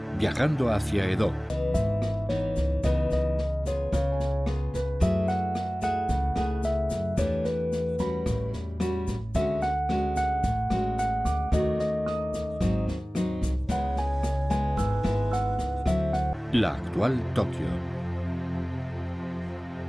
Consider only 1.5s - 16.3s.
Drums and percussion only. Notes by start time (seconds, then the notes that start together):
1.74 kick, snare, shaker
2.02 cross-stick, snare, shaker
2.29 snare
2.56 kick, snare, shaker
2.83 kick, cross-stick, snare, shaker
3.10 snare, shaker
3.38 snare
3.65 kick, snare, shaker
3.93 kick, cross-stick, snare, shaker
4.20 snare, shaker
4.46 cross-stick, snare
4.74 kick, snare, shaker
5.01 kick, snare, shaker
5.28 snare, shaker
5.55 cross-stick, snare, shaker
5.81 kick, snare, shaker
6.09 kick, snare, shaker
6.36 cross-stick, snare, shaker
6.63 snare, shaker
6.90 kick, snare, shaker
7.17 kick, cross-stick, snare, shaker
7.45 snare, shaker
7.72 snare, shaker
7.99 kick, snare, shaker
8.26 kick, cross-stick, snare, shaker
8.53 snare, shaker
8.80 cross-stick, snare, shaker
9.07 kick, snare, shaker
9.34 kick, snare, shaker
9.62 snare, shaker
9.89 cross-stick, snare
10.16 kick, snare, shaker
10.43 kick, snare, shaker
10.70 cross-stick, snare, shaker
10.98 snare, shaker
11.25 kick, snare, shaker
11.52 kick, cross-stick, snare, shaker
11.79 snare, shaker
12.07 snare
12.34 kick, snare, shaker
12.61 kick, cross-stick, snare, shaker
12.88 snare, shaker
13.15 cross-stick, snare, shaker
13.42 kick, snare, shaker
13.69 kick, snare, shaker
13.96 snare, shaker
14.23 cross-stick, snare, shaker
14.50 kick, snare, shaker
14.77 kick, snare, shaker
15.04 cross-stick, snare, shaker
15.32 snare, shaker
15.59 kick, snare, shaker
15.86 kick, cross-stick, snare, shaker
16.13 snare, shaker